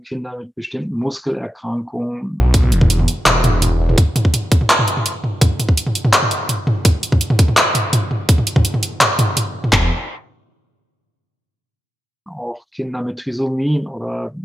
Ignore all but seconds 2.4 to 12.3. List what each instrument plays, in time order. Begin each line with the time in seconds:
Already playing: detuned saw bass B1
2.54 kick, closed hi-hat
2.63 mid tom
2.72 detuned saw bass E1, closed hi-hat
2.81 kick, mid tom
2.90 closed hi-hat
2.99 mid tom
3.08 closed hi-hat
3.26 detuned saw bass E1, clap, closed hi-hat, mid tom
3.44 closed hi-hat, mid tom
3.62 closed hi-hat, mid tom
3.80 detuned saw bass E1
3.89 mid tom
3.98 kick, closed hi-hat, mid tom
4.16 closed hi-hat, mid tom
4.25 kick
4.34 closed hi-hat, mid tom
4.52 kick, closed hi-hat
4.61 mid tom
4.70 clap, closed hi-hat
4.79 mid tom
4.88 closed hi-hat
4.97 mid tom
5.06 closed hi-hat
5.24 mid tom
5.41 kick, closed hi-hat, mid tom
5.60 closed hi-hat, mid tom
5.69 kick
5.77 closed hi-hat
5.87 mid tom
5.95 closed hi-hat
6.05 mid tom
6.13 clap, closed hi-hat
6.23 mid tom
6.31 closed hi-hat
6.49 closed hi-hat, mid tom
6.67 mid tom
6.85 kick, closed hi-hat, mid tom
7.03 closed hi-hat
7.12 kick, mid tom
7.21 closed hi-hat
7.30 mid tom
7.39 kick, closed hi-hat
7.48 mid tom
7.57 clap, closed hi-hat
7.75 closed hi-hat, mid tom
7.93 closed hi-hat, mid tom
8.11 mid tom
8.29 kick, closed hi-hat
8.38 mid tom
8.47 closed hi-hat
8.56 kick, mid tom
8.65 closed hi-hat
8.74 mid tom
8.83 closed hi-hat
9.01 clap, closed hi-hat, mid tom
9.19 closed hi-hat, mid tom
9.37 closed hi-hat, mid tom
9.64 mid tom
9.73 detuned saw bass E1, kick, clap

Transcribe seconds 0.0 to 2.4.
Kinder mit bestimmten Muskelerkrankungen,